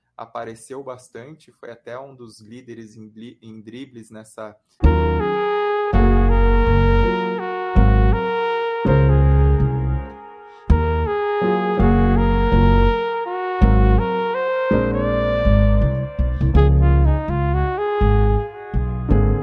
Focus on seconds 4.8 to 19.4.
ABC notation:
X:1
M:4/4
L:1/16
Q:"Swing 16ths" 1/4=82
K:Db
V:1 name="Flugelhorn"
B2 A4 G2 B6 G2- | G2 B4 B A4 z4 z | B2 A4 G2 B6 G2- | G2 B2 c3 =d6- d z2 |
(3A2 F2 E2 (3F2 G2 A2- A2 z6 |]
V:2 name="Grand piano"
[E,G,DF]2 z4 [G,=A,B,_Af]4 z2 [G,B,FB]2 z2 | [G,CBf]2 z4 [A,DFc]6 z4 | z4 [G,B,FA]2 [G,B,Af]4 [G,B,FB]2 z4 | [G,CBf]2 z4 [A,C=DB]6 z4 |
[F,B,DA]2 z12 [=D,B,CA]2 |]
V:3 name="Upright bass" clef=bass
E,,2 z4 G,,,4 G,,,2 z4 | A,,,2 z4 D,,4 C,,2 z4 | E,,2 z4 G,,,4 G,,,2 z4 | A,,,2 z4 B,,,4 A,,,2 C,, z _C,, =C,, |
D,,3 z D,,2 z2 A,,,2 z2 _C,,2 A,,, z |]